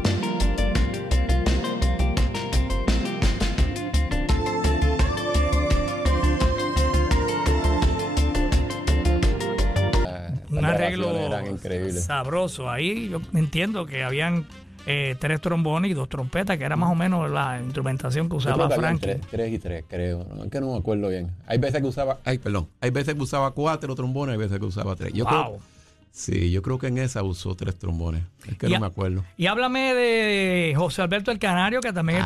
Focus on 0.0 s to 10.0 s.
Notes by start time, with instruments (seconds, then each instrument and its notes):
Already playing: analog synth pad D3 F3 G3 A#3 F4
0.05 analog synth bass G2, clean electric guitar D4, snare, closed hi-hat
0.23 clean electric guitar A#4, closed hi-hat
0.40 analog synth bass G1, clean electric guitar D4, closed hi-hat
0.58 analog synth bass G1, clean electric guitar D5, closed hi-hat
0.75 analog synth bass C2, analog synth pad C3, clean electric guitar C4, kick, closed hi-hat
0.93 clean electric guitar G4, closed hi-hat
1.11 analog synth bass C2, clean electric guitar C4, closed hi-hat
1.29 analog synth bass C2, clean electric guitar F4, closed hi-hat
1.46 analog synth bass C2, clean electric guitar C4, snare, closed hi-hat
1.64 clean electric guitar C5, closed hi-hat
1.82 analog synth bass C2, clean electric guitar C4, closed hi-hat
1.99 analog synth bass C2, clean electric guitar G4, closed hi-hat
2.17 analog synth bass C2, clean electric guitar C4, kick, closed hi-hat
2.34 clean electric guitar A#4, snare, closed hi-hat
2.52 analog synth bass C2, clean electric guitar C4, kick, closed hi-hat
2.70 analog synth bass G1, clean electric guitar C5, closed hi-hat
2.87 analog synth bass A#1, clean electric guitar C4, snare, closed hi-hat
3.05 clean electric guitar G4, closed hi-hat
3.22 analog synth bass G1, clean electric guitar C4, kick, snare, closed hi-hat
3.40 analog synth bass G1, clean electric guitar F4, snare, closed hi-hat
3.58 analog synth bass D2, analog synth pad D3 F3 C4 F4, clean electric guitar C4, analog polysynth D4 F4 C5, kick, closed hi-hat, mid tom
3.76 analog polysynth D4 F4 C5, clean electric guitar F4, closed hi-hat
3.93 analog synth bass D2, clean electric guitar C4, closed hi-hat
4.11 analog synth bass D1, clean electric guitar D4, analog polysynth D4 F4 C5, closed hi-hat, mid tom
4.29 analog synth bass D2, clean electric guitar C4, analog polysynth D4 F4 C5, analog synth lead A4, string machine A5, kick, closed hi-hat
4.46 clean electric guitar C5, closed hi-hat
4.64 analog synth bass D2, clean electric guitar C4, analog polysynth D4 F4 E5, closed hi-hat, mid tom
4.82 analog synth bass D2, clean electric guitar F4, closed hi-hat
4.99 analog synth bass D2, clean electric guitar C4, analog polysynth C5, analog synth lead D5, string machine D6, kick, closed hi-hat, mid tom
5.17 analog polysynth D4 F4 C5, clean electric guitar A4, closed hi-hat
5.34 analog synth bass D2, clean electric guitar C4, closed hi-hat
5.52 analog synth bass D2, analog polysynth D4 F4, clean electric guitar C5, closed hi-hat
5.70 analog synth bass D1, clean electric guitar C4, analog polysynth D4 F4 C5, kick, closed hi-hat
5.88 clean electric guitar F4, closed hi-hat
6.05 analog synth bass D2, clean electric guitar C4, analog polysynth D4 F4 A4, analog synth lead C5, string machine C6, closed hi-hat, mid tom
6.23 analog synth bass D2, clean electric guitar D4, analog polysynth D4 F4 C5, closed hi-hat
6.40 analog synth bass D2, clean electric guitar C4, analog synth pad D4, analog polysynth D4 F4 C5, analog synth lead C5, string machine C6, kick, closed hi-hat, mid tom
6.58 analog polysynth D4 F4 C5, clean electric guitar C5, closed hi-hat
6.76 analog synth bass D2, clean electric guitar C4, closed hi-hat
6.93 analog synth bass D2, analog polysynth D4 F4 C5, clean electric guitar F4, closed hi-hat
7.11 analog synth bass D2, clean electric guitar C4, analog polysynth D4 F4 C5, analog synth lead A#4, string machine A#5, kick, closed hi-hat
7.28 clean electric guitar A4, closed hi-hat
7.46 analog synth bass D2, clean electric guitar C4, analog polysynth D4 F4 E5, analog synth lead A4, string machine A5, closed hi-hat, mid tom
7.64 analog synth bass D2, clean electric guitar C5, closed hi-hat
7.82 analog synth bass D2, clean electric guitar C4, analog polysynth D4 F4 C5, kick, closed hi-hat, mid tom
7.99 analog polysynth D4 F4 C5, clean electric guitar F4, closed hi-hat
8.17 analog synth bass D2, clean electric guitar C4, closed hi-hat
8.35 analog synth bass D1, clean electric guitar D4, analog polysynth D4 F4 C5, closed hi-hat, mid tom
8.52 analog synth bass D2, clean electric guitar C4, analog polysynth D4 F4 C5, kick, closed hi-hat
8.70 clean electric guitar C5, closed hi-hat
8.87 analog synth bass D2, clean electric guitar C4, analog polysynth D4 F4 A4, closed hi-hat, mid tom
9.05 analog synth bass D2, analog polysynth D4 F4 C5, clean electric guitar F4, closed hi-hat
9.23 analog synth bass G1, analog synth pad D3 G3 A#3 F4, clean electric guitar D4, analog polysynth F4 G4 A#4, kick, closed hi-hat, mid tom
9.40 analog polysynth F4 G4 A#4, clean electric guitar A#4, closed hi-hat
9.58 analog synth bass G1, clean electric guitar D4, closed hi-hat, mid tom
9.76 analog synth bass G2, analog polysynth F4 G4 A#4, clean electric guitar D5, closed hi-hat
9.93 analog synth bass G1, clean electric guitar D4, analog polysynth F4 G4, analog synth lead A#4, string machine A#5, kick, closed hi-hat, mid tom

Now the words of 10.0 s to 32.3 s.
Un arreglo sabroso. Ahí yo entiendo que habían eh, tres trombones y dos trompetas, que era más o menos la instrumentación que usaba Frankie. tres, y tres, creo. Aunque no me acuerdo bien. Hay veces que usaba, ay, perdón. Hay veces que usaba cuatro trombones, hay veces que usaba tres. Yo Wow. creo, sí, yo creo que en esa usó tres trombones. Es que Y no me acuerdo. Y háblame de José Alberto el Canario, que también Ah.